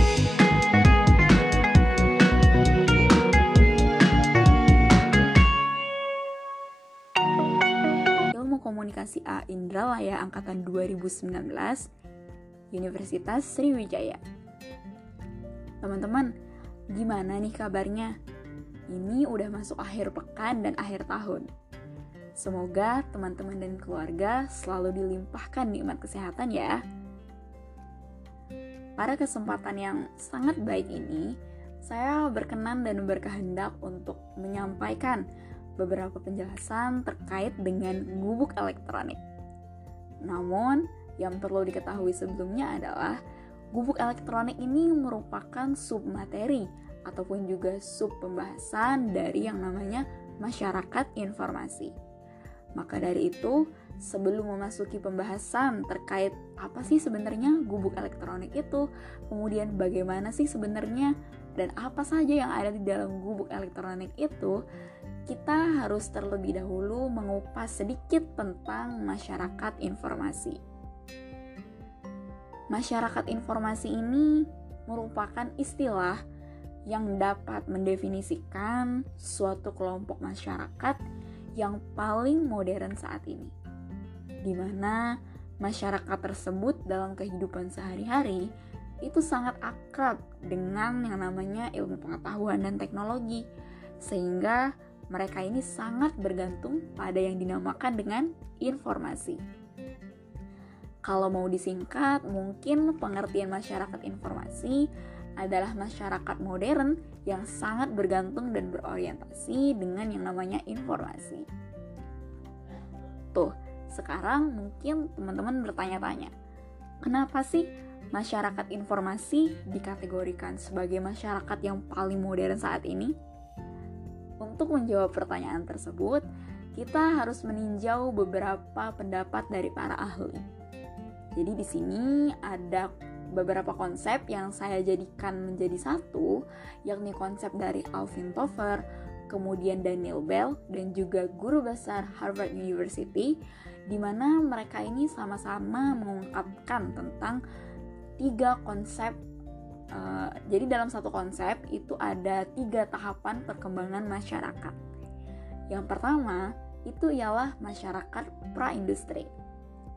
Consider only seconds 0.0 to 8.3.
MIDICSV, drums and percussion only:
0, 0, Header, 1, 2, 480
1, 0, Start_track
1, 0, Key_signature, -6, "minor"
1, 0, Tempo, 451128
1, 1862, Time_signature, 4, 2, 24, 8
1, 8857, End_track
2, 0, Start_track
2, 0, Title_t, "Drums"
2, 182, Note_on_c, 9, 42, 79
2, 288, Note_off_c, 9, 42, 0
2, 423, Note_on_c, 9, 38, 117
2, 423, Note_on_c, 9, 42, 77
2, 529, Note_off_c, 9, 38, 0
2, 530, Note_off_c, 9, 42, 0
2, 663, Note_on_c, 9, 42, 74
2, 770, Note_off_c, 9, 42, 0
2, 903, Note_on_c, 9, 36, 95
2, 903, Note_on_c, 9, 42, 79
2, 1009, Note_off_c, 9, 36, 0
2, 1009, Note_off_c, 9, 42, 0
2, 1140, Note_on_c, 9, 36, 89
2, 1142, Note_on_c, 9, 42, 70
2, 1247, Note_off_c, 9, 36, 0
2, 1249, Note_off_c, 9, 42, 0
2, 1383, Note_on_c, 9, 42, 76
2, 1384, Note_on_c, 9, 38, 103
2, 1489, Note_off_c, 9, 42, 0
2, 1490, Note_off_c, 9, 38, 0
2, 1621, Note_on_c, 9, 42, 73
2, 1727, Note_off_c, 9, 42, 0
2, 1863, Note_on_c, 9, 36, 101
2, 1863, Note_on_c, 9, 42, 72
2, 1969, Note_off_c, 9, 36, 0
2, 1969, Note_off_c, 9, 42, 0
2, 2103, Note_on_c, 9, 42, 81
2, 2209, Note_off_c, 9, 42, 0
2, 2344, Note_on_c, 9, 38, 118
2, 2345, Note_on_c, 9, 42, 74
2, 2450, Note_off_c, 9, 38, 0
2, 2451, Note_off_c, 9, 42, 0
2, 2581, Note_on_c, 9, 36, 82
2, 2584, Note_on_c, 9, 42, 78
2, 2687, Note_off_c, 9, 36, 0
2, 2691, Note_off_c, 9, 42, 0
2, 2823, Note_on_c, 9, 42, 80
2, 2929, Note_off_c, 9, 42, 0
2, 3063, Note_on_c, 9, 42, 71
2, 3169, Note_off_c, 9, 42, 0
2, 3303, Note_on_c, 9, 42, 77
2, 3304, Note_on_c, 9, 38, 105
2, 3304, Note_on_c, 9, 39, 88
2, 3409, Note_off_c, 9, 42, 0
2, 3410, Note_off_c, 9, 38, 0
2, 3410, Note_off_c, 9, 39, 0
2, 3540, Note_on_c, 9, 42, 70
2, 3647, Note_off_c, 9, 42, 0
2, 3782, Note_on_c, 9, 36, 101
2, 3782, Note_on_c, 9, 42, 72
2, 3889, Note_off_c, 9, 36, 0
2, 3889, Note_off_c, 9, 42, 0
2, 4024, Note_on_c, 9, 42, 80
2, 4130, Note_off_c, 9, 42, 0
2, 4264, Note_on_c, 9, 38, 118
2, 4265, Note_on_c, 9, 42, 81
2, 4370, Note_off_c, 9, 38, 0
2, 4371, Note_off_c, 9, 42, 0
2, 4505, Note_on_c, 9, 42, 74
2, 4612, Note_off_c, 9, 42, 0
2, 4743, Note_on_c, 9, 36, 95
2, 4743, Note_on_c, 9, 42, 81
2, 4850, Note_off_c, 9, 36, 0
2, 4850, Note_off_c, 9, 42, 0
2, 4981, Note_on_c, 9, 36, 85
2, 4983, Note_on_c, 9, 42, 72
2, 5087, Note_off_c, 9, 36, 0
2, 5090, Note_off_c, 9, 42, 0
2, 5223, Note_on_c, 9, 42, 76
2, 5224, Note_on_c, 9, 38, 104
2, 5224, Note_on_c, 9, 39, 89
2, 5330, Note_off_c, 9, 42, 0
2, 5331, Note_off_c, 9, 38, 0
2, 5331, Note_off_c, 9, 39, 0
2, 5461, Note_on_c, 9, 42, 73
2, 5567, Note_off_c, 9, 42, 0
2, 5702, Note_on_c, 9, 36, 107
2, 5702, Note_on_c, 9, 38, 88
2, 5808, Note_off_c, 9, 38, 0
2, 5809, Note_off_c, 9, 36, 0
2, 8857, End_track
0, 0, End_of_file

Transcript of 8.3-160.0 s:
Ilmu Komunikasi A Indralaya Angkatan 2019, Universitas Sriwijaya. Teman-teman, gimana nih kabarnya? Ini udah masuk akhir pekan dan akhir tahun. Semoga teman-teman dan keluarga selalu dilimpahkan nikmat kesehatan ya. Pada kesempatan yang sangat baik ini, saya berkenan dan berkehendak untuk menyampaikan beberapa penjelasan terkait dengan gubuk elektronik. Namun, yang perlu diketahui sebelumnya adalah gubuk elektronik ini merupakan submateri ataupun juga sub pembahasan dari yang namanya masyarakat informasi. Maka dari itu, sebelum memasuki pembahasan terkait apa sih sebenarnya gubuk elektronik itu, kemudian bagaimana sih sebenarnya dan apa saja yang ada di dalam gubuk elektronik itu, kita harus terlebih dahulu mengupas sedikit tentang masyarakat informasi. Masyarakat informasi ini merupakan istilah yang dapat mendefinisikan suatu kelompok masyarakat yang paling modern saat ini, di mana masyarakat tersebut dalam kehidupan sehari-hari itu sangat akrab dengan yang namanya ilmu pengetahuan dan teknologi, sehingga mereka ini sangat bergantung pada yang dinamakan dengan informasi. Kalau mau disingkat, mungkin pengertian masyarakat informasi adalah masyarakat modern yang sangat bergantung dan berorientasi dengan yang namanya informasi. Tuh, sekarang mungkin teman-teman bertanya-tanya, kenapa sih masyarakat informasi dikategorikan sebagai masyarakat yang paling modern saat ini? Untuk menjawab pertanyaan tersebut, kita harus meninjau beberapa pendapat dari para ahli. Jadi di sini ada beberapa konsep yang saya jadikan menjadi satu, yakni konsep dari Alvin Toffler, kemudian Daniel Bell, dan juga guru besar Harvard University, di mana mereka ini sama-sama mengungkapkan tentang tiga konsep. Uh, jadi dalam satu konsep itu ada tiga tahapan perkembangan masyarakat. Yang pertama itu ialah masyarakat pra-industri.